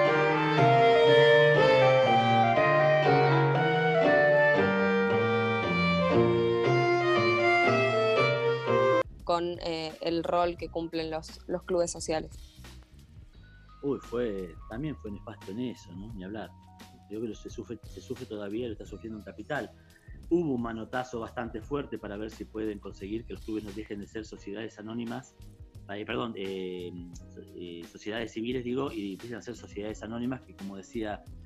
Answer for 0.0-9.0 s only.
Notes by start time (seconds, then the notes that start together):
Already playing: F4
0.05 D#3 D#4 G4 A#4
0.33 A4
0.57 C3 A#4 F5
0.96 D#5
1.07 D3 D5
1.54 C3 D#4 G4 A4 C5
1.82 G4
2.06 A#2 G5
2.43 F5
2.55 D3 F4 D#5
2.79 G4
3.03 C#3 E4 F#4 G4 A#4
3.30 E4
3.54 E3 A#4 F#5
3.95 E5
4.01 C4 D4 F#4
4.06 D3 F#4 D5
4.31 A4
4.54 G2 A#3 D4 G4
4.58 G2 A#4
5.10 A2 G4
5.62 F2 D5
6.01 C5
6.09 A#3 D4 F4 A#4
6.14 A#2 F4
6.64 C3 F5
7.03 D#5
7.15 A2 D5
7.40 F5
7.64 A#2 C4 G4 E5
7.92 A4
8.16 C3 A#4 C5 D5
8.42 A#4
8.67 A#2 G4 C5
8.93 E4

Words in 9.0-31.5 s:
con eh, el rol que cumplen los, los clubes sociales? Uy, fue, también fue nefasto en eso, ¿no? Ni hablar. Yo creo que se sufre, se sufre todavía, lo está sufriendo un capital. Hubo un manotazo bastante fuerte para ver si pueden conseguir que los clubes no dejen de ser sociedades anónimas, perdón, eh, eh, sociedades civiles, digo, y empiecen a ser sociedades anónimas, que como decía